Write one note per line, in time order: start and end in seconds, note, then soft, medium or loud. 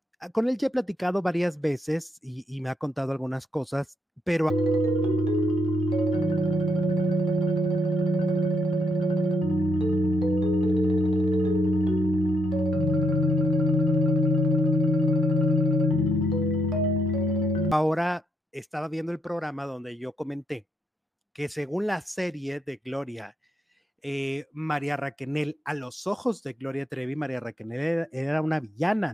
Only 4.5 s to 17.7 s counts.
4.50 4.57 G#2 medium
4.50 4.56 D#4 medium
4.50 4.59 F4 soft
4.50 4.59 B4 loud
4.56 4.68 G#2 medium
4.56 4.64 D#4 medium
4.56 4.66 F4 medium
4.56 4.66 B4 medium
4.64 4.72 D#4 medium
4.64 4.73 F4 soft
4.64 4.74 B4 medium
4.68 4.77 G#2 medium
4.68 4.80 D#4 medium
4.73 4.81 F4 medium
4.73 4.80 B4 medium
4.77 4.88 G#2 medium
4.77 4.88 D#4 medium
4.77 4.88 F4 soft
4.84 4.99 G#2 medium
4.84 4.96 D#4 medium
4.84 4.95 F4 soft
4.84 5.04 A#4 loud
4.95 5.09 G#2 medium
4.95 5.04 D#4 medium
4.95 5.02 F4 medium
5.02 5.12 D#4 medium
5.02 5.11 F4 medium
5.02 5.25 F#4 medium
5.09 5.18 G#2 medium
5.09 5.19 D#4 medium
5.09 5.19 F4 soft
5.18 5.28 G#2 medium
5.18 5.27 D#4 medium
5.18 5.27 F4 medium
5.27 5.38 G#2 medium
5.27 5.35 D#4 medium
5.27 5.35 F4 soft
5.27 5.89 G#4 loud
5.35 5.48 G#2 medium
5.35 5.42 D#4 medium
5.35 5.43 F4 soft
5.42 5.50 D#4 soft
5.42 5.50 F4 medium
5.48 5.58 G#2 medium
5.48 5.57 D#4 medium
5.48 5.57 F4 medium
5.57 5.68 G#2 medium
5.57 5.66 D#4 medium
5.57 5.65 F4 soft
5.65 5.78 G#2 medium
5.65 5.75 D#4 medium
5.65 5.73 F4 medium
5.73 5.82 D#4 soft
5.73 5.80 F4 soft
5.78 5.88 G#2 medium
5.78 5.88 F4 soft
5.82 5.90 D#4 medium
5.88 5.99 G#2 medium
5.88 5.99 D#4 medium
5.88 5.94 F4 soft
5.92 6.02 F4 medium
5.92 5.99 C#5 loud
5.99 6.09 G#2 medium
5.99 6.09 D#4 medium
5.99 6.09 F4 medium
5.99 6.07 C#5 medium
6.07 6.14 C#5 medium
6.12 6.23 D#3 medium
6.12 6.22 F#3 medium
6.12 6.19 F4 medium
6.12 6.22 C#5 medium
6.19 6.32 D#3 medium
6.19 6.30 F#3 medium
6.19 6.28 F4 soft
6.19 6.30 C#5 medium
6.28 6.39 F#3 medium
6.28 6.36 F4 medium
6.28 6.38 C#5 medium
6.32 6.42 D#3 medium
6.32 6.44 F4 soft
6.38 6.50 D#3 medium
6.38 6.48 F#3 soft
6.38 6.46 C#5 medium
6.44 6.52 F4 medium
6.44 6.53 C#5 medium
6.48 6.61 D#3 medium
6.48 6.57 F#3 medium
6.52 6.60 F4 medium
6.52 6.60 C#5 medium
6.57 6.70 D#3 medium
6.57 6.66 F#3 soft
6.57 6.68 F4 medium
6.57 6.68 C#5 medium
6.66 6.74 F#3 medium
6.66 6.76 F4 soft
6.66 6.75 C#5 medium
6.70 6.79 D#3 medium
6.70 6.83 F#3 medium
6.75 6.89 D#3 medium
6.75 6.84 F4 medium
6.75 6.83 C#5 medium
6.83 6.91 F#3 medium
6.83 6.92 F4 soft
6.83 6.90 C#5 medium
6.89 7.00 D#3 medium
6.89 6.98 F#3 medium
6.89 7.00 F4 medium
6.89 6.97 C#5 medium
6.97 7.10 D#3 medium
6.97 7.06 F#3 medium
6.97 7.08 F4 soft
6.97 7.04 C#5 medium
7.04 7.15 F#3 soft
7.04 7.17 F4 medium
7.04 7.11 C#5 medium
7.10 7.19 D#3 medium
7.10 7.20 C#5 medium
7.15 7.24 F#3 medium
7.15 7.25 F4 medium
7.19 7.29 D#3 medium
7.19 7.27 C#5 medium
7.24 7.33 F#3 medium
7.24 7.33 F4 medium
7.24 7.35 C#5 medium
7.29 7.38 D#3 medium
7.29 7.41 F#3 medium
7.29 7.41 F4 soft
7.35 7.47 D#3 medium
7.35 7.42 C#5 medium
7.41 7.49 F#3 medium
7.41 7.48 F4 medium
7.41 7.50 C#5 medium
7.47 7.56 D#3 medium
7.47 7.58 F#3 medium
7.47 7.56 F4 medium
7.47 7.57 C#5 medium
7.56 7.66 D#3 medium
7.56 7.65 F#3 soft
7.56 7.65 F4 medium
7.56 7.64 C#5 medium
7.64 7.75 D#3 medium
7.64 7.73 F#3 medium
7.64 7.72 F4 soft
7.64 7.71 C#5 medium
7.71 7.82 F#3 soft
7.71 7.80 F4 medium
7.71 7.78 C#5 medium
7.75 7.84 D#3 medium
7.75 7.85 C#5 medium
7.80 7.90 F#3 medium
7.80 7.89 F4 medium
7.84 7.92 D#3 medium
7.84 7.92 C#5 medium
7.89 8.01 D#3 medium
7.89 7.99 F#3 medium
7.89 7.96 F4 medium
7.89 7.99 C#5 medium
7.96 8.08 F#3 medium
7.96 8.06 F4 medium
7.96 8.07 C#5 medium
8.01 8.10 D#3 medium
8.06 8.16 F#3 medium
8.06 8.14 F4 medium
8.06 8.14 C#5 medium
8.10 8.19 D#3 medium
8.10 8.22 F4 medium
8.10 8.22 C#5 medium
8.16 8.29 D#3 medium
8.16 8.24 F#3 medium
8.22 8.34 F#3 soft
8.22 8.30 F4 medium
8.22 8.28 C#5 medium
8.28 8.37 D#3 medium
8.28 8.38 F4 medium
8.28 8.35 C#5 medium
8.34 8.45 D#3 medium
8.34 8.42 F#3 medium
8.34 8.43 C#5 medium
8.38 8.51 F#3 medium
8.38 8.47 F4 medium
8.43 8.54 D#3 medium
8.43 8.50 C#5 medium
8.47 8.55 F4 soft
8.47 8.57 C#5 medium
8.51 8.63 D#3 medium
8.51 8.61 F#3 medium
8.51 8.63 F4 medium
8.57 8.68 F#3 soft
8.57 8.65 C#5 medium
8.63 8.73 D#3 medium
8.63 8.70 F4 soft
8.63 8.73 C#5 medium
8.68 8.78 F#3 medium
8.68 8.77 F4 medium
8.73 8.82 D#3 medium
8.73 8.80 C#5 medium
8.77 8.87 F#3 soft
8.77 8.85 F4 soft
8.77 8.88 C#5 medium
8.82 8.91 D#3 medium
8.82 8.93 F4 medium
8.87 8.95 F#3 medium
8.87 8.95 C#5 medium
8.91 9.00 D#3 medium
8.91 9.01 F4 medium
8.95 9.04 F#3 medium
8.95 9.02 C#5 medium
9.00 9.11 D#3 medium
9.00 9.11 F#3 medium
9.00 9.10 F4 medium
9.00 9.10 C#5 medium
9.10 9.20 D#3 medium
9.10 9.20 F#3 soft
9.10 9.18 F4 soft
9.10 9.17 C#5 medium
9.17 9.31 D#3 medium
9.17 9.30 F#3 medium
9.17 9.26 F4 medium
9.17 9.24 C#5 medium
9.24 9.33 F4 medium
9.24 9.31 C#5 medium
9.30 9.39 D#3 medium
9.30 9.39 F#3 medium
9.30 9.38 F4 medium
9.30 9.39 C#5 medium
9.42 9.52 F#2 medium
9.42 9.51 F#3 medium
9.42 9.50 D#4 medium
9.50 9.62 F#2 medium
9.50 9.60 F#3 soft
9.50 9.58 D#4 medium
9.58 9.72 F#2 medium
9.58 9.68 F#3 soft
9.58 9.65 D#4 medium
9.65 9.76 F#3 soft
9.65 9.74 D#4 soft
9.72 9.83 F#2 medium
9.72 9.82 D#4 medium
9.76 9.85 F#3 medium
9.81 9.93 F#2 medium
9.81 9.89 D#4 medium
9.81 10.21 A4 medium
9.85 9.93 F#3 soft
9.89 10.04 F#2 medium
9.89 10.02 F#3 medium
9.89 9.98 D#4 medium
9.98 10.10 F#3 soft
9.98 10.05 D#4 soft
10.04 10.13 F#2 medium
10.04 10.13 D#4 medium
10.10 10.22 F#2 medium
10.10 10.19 F#3 soft
10.10 10.22 D#4 medium
10.19 10.33 F#2 medium
10.19 10.27 F#3 soft
10.19 10.30 D#4 medium
10.19 10.43 B4 loud
10.27 10.35 F#3 soft
10.27 10.38 D#4 soft
10.33 10.43 F#2 medium
10.33 10.45 F#3 soft
10.38 10.46 D#4 medium
10.42 10.53 F#2 medium
10.42 10.54 F#3 medium
10.42 10.54 D#4 soft
10.42 10.63 G#4 medium
10.53 10.64 F#2 medium
10.53 10.63 F#3 soft
10.53 10.61 D#4 medium
10.61 10.74 F#2 medium
10.61 10.72 F#3 medium
10.61 10.68 D#4 medium
10.61 10.70 A4 medium
10.68 10.79 F#3 soft
10.68 10.77 D#4 medium
10.68 10.77 A4 medium
10.74 10.84 F#2 medium
10.74 10.84 D#4 soft
10.74 10.84 A4 medium
10.79 10.88 F#3 medium
10.84 10.94 F#2 medium
10.84 10.92 D#4 medium
10.84 10.90 A4 medium
10.88 10.97 F#3 soft
10.88 11.01 D#4 soft
10.88 10.98 A4 medium
10.94 11.03 F#2 medium
10.94 11.07 F#3 medium
10.98 11.08 D#4 medium
10.98 11.05 A4 medium
11.03 11.14 F#2 medium
11.03 11.16 F#3 soft
11.03 11.13 A4 medium
11.08 11.16 D#4 medium
11.13 11.24 F#2 medium
11.13 11.24 F#3 soft
11.13 11.24 D#4 medium
11.13 11.20 A4 medium
11.20 11.33 F#2 medium
11.20 11.32 F#3 soft
11.20 11.28 A4 medium
11.24 11.32 D#4 medium
11.24 11.34 A4 medium
11.32 11.45 F#2 medium
11.32 11.41 F#3 medium
11.32 11.40 D#4 medium
11.32 11.42 A4 medium
11.40 11.50 F#3 soft
11.40 11.47 D#4 medium
11.45 11.55 F#2 medium
11.45 11.55 D#4 medium
11.45 11.86 G#4 medium
11.50 11.58 F#3 medium
11.55 11.65 F#2 medium
11.55 11.67 F#3 soft
11.55 11.64 D#4 medium
11.64 11.75 F#2 medium
11.64 11.76 F#3 medium
11.64 11.73 D#4 medium
11.73 11.84 F#2 medium
11.73 11.83 F#3 soft
11.73 11.81 D#4 medium
11.81 11.94 F#2 medium
11.81 11.92 F#3 medium
11.81 11.88 D#4 medium
11.87 11.97 D#4 soft
11.87 12.49 F#4 medium
11.92 12.04 F#2 medium
11.92 12.01 F#3 soft
11.97 12.06 D#4 medium
12.01 12.14 F#2 medium
12.01 12.09 F#3 medium
12.06 12.18 F#3 soft
12.06 12.13 D#4 soft
12.13 12.25 F#2 medium
12.13 12.21 D#4 medium
12.18 12.26 F#3 soft
12.18 12.29 D#4 medium
12.25 12.34 F#2 medium
12.25 12.34 F#3 soft
12.29 12.37 D#4 medium
12.34 12.46 F#2 medium
12.34 12.43 F#3 soft
12.34 12.44 D#4 medium
12.43 12.57 F#2 medium
12.43 12.52 F#3 soft
12.43 12.52 D#4 medium
12.52 12.60 F#3 medium
12.52 12.59 D#4 medium
12.52 12.59 C#5 medium
12.57 12.68 F#2 medium
12.57 12.69 F#3 soft
12.57 12.68 D#4 medium
12.57 12.66 C#5 medium
12.66 12.73 C#5 medium
12.73 12.83 C#3 medium
12.73 12.83 E3 medium
12.73 12.81 D#4 medium
12.73 12.80 C#5 medium
12.80 12.94 C#3 medium
12.80 12.92 E3 medium
12.80 12.90 D#4 soft
12.80 12.87 C#5 medium
12.87 12.97 D#4 medium
12.87 12.94 C#5 medium
12.92 13.03 C#3 medium
12.92 13.00 E3 medium
12.92 13.02 C#5 medium
12.97 13.08 E3 soft
12.97 13.05 D#4 soft
13.02 13.12 C#3 medium
13.02 13.13 D#4 medium
13.02 13.09 C#5 medium
13.08 13.18 E3 medium
13.08 13.15 C#5 medium
13.12 13.23 C#3 medium
13.12 13.21 D#4 medium
13.12 13.23 C#5 medium
13.18 13.27 E3 soft
13.18 13.30 D#4 medium
13.23 13.32 C#3 medium
13.23 13.30 C#5 medium
13.27 13.36 E3 medium
13.27 13.37 D#4 soft
13.27 13.38 C#5 medium
13.32 13.41 C#3 medium
13.36 13.45 E3 soft
13.36 13.47 D#4 medium
13.36 13.45 C#5 medium
13.41 13.51 C#3 medium
13.41 13.53 C#5 medium
13.45 13.55 E3 medium
13.45 13.53 D#4 medium
13.51 13.60 C#3 medium
13.51 13.61 D#4 medium
13.51 13.59 C#5 medium
13.55 13.65 E3 soft
13.55 13.66 C#5 medium
13.60 13.69 C#3 medium
13.60 13.69 D#4 medium
13.65 13.73 E3 medium
13.65 13.77 D#4 medium
13.65 13.74 C#5 medium
13.69 13.79 C#3 medium
13.73 13.82 E3 soft
13.73 13.87 D#4 soft
13.73 13.80 C#5 medium
13.79 13.90 C#3 medium
13.79 13.91 E3 medium
13.79 13.87 C#5 medium
13.87 13.97 C#3 medium
13.87 13.99 E3 medium
13.87 13.94 D#4 medium
13.87 13.94 C#5 medium
13.94 14.06 C#3 medium
13.94 14.02 D#4 medium
13.94 14.01 C#5 medium
13.99 14.08 E3 medium
13.99 14.09 D#4 medium
13.99 14.08 C#5 medium
14.06 14.16 C#3 medium
14.06 14.17 E3 soft
14.06 14.19 D#4 medium
14.06 14.16 C#5 medium
14.16 14.25 C#3 medium
14.16 14.27 E3 medium
14.16 14.27 D#4 medium
14.16 14.23 C#5 medium
14.23 14.35 C#3 medium
14.23 14.36 E3 soft
14.23 14.35 D#4 soft
14.23 14.31 C#5 medium
14.31 14.38 C#5 medium
14.35 14.45 C#3 medium
14.35 14.46 E3 medium
14.35 14.43 D#4 medium
14.35 14.45 C#5 medium
14.43 14.55 C#3 medium
14.43 14.55 E3 soft
14.43 14.51 D#4 medium
14.43 14.52 C#5 medium
14.51 14.58 D#4 medium
14.51 14.59 C#5 medium
14.55 14.64 C#3 medium
14.55 14.66 E3 medium
14.55 14.67 D#4 medium
14.55 14.66 C#5 medium
14.64 14.74 C#3 medium
14.64 14.75 E3 soft
14.64 14.76 D#4 medium
14.64 14.73 C#5 medium
14.73 14.85 C#3 medium
14.73 14.84 E3 medium
14.73 14.84 D#4 medium
14.73 14.80 C#5 medium
14.80 14.92 D#4 medium
14.80 14.88 C#5 medium
14.84 14.94 C#3 medium
14.84 14.93 E3 soft
14.84 14.94 C#5 medium
14.92 15.04 C#3 medium
14.92 15.02 E3 medium
14.92 14.99 D#4 soft
14.92 15.02 C#5 medium
14.99 15.12 E3 soft
14.99 15.08 D#4 medium
14.99 15.08 C#5 medium
15.04 15.14 C#3 medium
15.04 15.16 D#4 medium
15.08 15.20 E3 medium
15.08 15.16 C#5 medium
15.14 15.23 C#3 medium
15.14 15.23 D#4 medium
15.14 15.23 C#5 medium
15.20 15.31 C#3 medium
15.20 15.30 E3 medium
15.20 15.32 D#4 medium
15.20 15.30 C#5 medium
15.30 15.41 C#3 medium
15.30 15.39 E3 medium
15.30 15.41 D#4 medium
15.30 15.36 C#5 medium
15.36 15.48 E3 soft
15.36 15.43 C#5 medium
15.41 15.50 C#3 medium
15.41 15.48 D#4 medium
15.41 15.51 C#5 medium
15.48 15.61 C#3 medium
15.48 15.57 E3 medium
15.48 15.56 D#4 medium
15.48 15.58 C#5 medium
15.56 15.66 E3 soft
15.56 15.64 D#4 soft
15.56 15.66 C#5 medium
15.61 15.71 C#3 medium
15.61 15.72 D#4 medium
15.66 15.75 E3 medium
15.66 15.73 C#5 medium
15.71 15.81 C#3 medium
15.71 15.84 E3 soft
15.71 15.81 D#4 soft
15.71 15.80 C#5 medium
15.80 15.88 C#3 medium
15.80 15.88 D#4 medium
15.80 15.88 C#5 medium
15.84 15.88 E3 medium
15.91 16.01 F#2 medium
15.91 15.99 G#3 medium
15.91 15.98 E4 medium
15.98 16.12 F#2 medium
15.98 16.08 G#3 medium
15.98 16.06 E4 medium
16.06 16.16 G#3 medium
16.06 16.15 E4 medium
16.12 16.21 F#2 medium
16.12 16.22 E4 soft
16.16 16.24 G#3 soft
16.21 16.32 F#2 medium
16.21 16.33 G#3 medium
16.21 16.30 E4 medium
16.30 16.43 F#2 medium
16.30 16.42 G#3 soft
16.30 16.38 E4 soft
16.30 16.71 B4 medium
16.38 16.46 E4 medium
16.42 16.54 F#2 medium
16.42 16.51 G#3 medium
16.46 16.54 E4 soft
16.51 16.64 F#2 medium
16.51 16.59 G#3 soft
16.51 16.61 E4 medium
16.59 16.68 G#3 soft
16.59 16.69 E4 soft
16.64 16.75 F#2 medium
16.64 16.76 G#3 soft
16.69 16.77 E4 medium
16.69 17.12 D#5 loud
16.75 16.86 F#2 medium
16.75 16.84 G#3 medium
16.75 16.84 E4 soft
16.84 16.97 F#2 medium
16.84 16.92 G#3 soft
16.84 16.91 E4 medium
16.91 17.01 G#3 medium
16.91 16.99 E4 soft
16.97 17.06 F#2 medium
16.97 17.07 E4 soft
17.01 17.10 G#3 soft
17.06 17.18 F#2 medium
17.06 17.18 G#3 medium
17.06 17.15 E4 soft
17.14 17.23 E4 medium
17.14 17.21 C#5 medium
17.18 17.30 F#2 medium
17.18 17.27 G#3 soft
17.18 17.28 C#5 medium
17.23 17.35 G#3 medium
17.23 17.31 E4 soft
17.28 17.42 F#2 medium
17.28 17.39 E4 medium
17.28 17.36 C#5 medium
17.35 17.44 G#3 soft
17.35 17.42 C#5 medium
17.39 17.50 F#2 medium
17.39 17.50 E4 medium
17.39 17.50 C#5 medium
17.44 17.50 G#3 medium
17.50 17.58 C#5 medium
17.55 17.65 D#3 medium
17.55 17.63 G#3 medium
17.55 17.62 F4 medium
17.55 17.65 C#5 medium
17.62 17.72 D#3 medium
17.62 17.72 G#3 soft
17.62 17.72 F4 soft
17.62 17.72 C#5 medium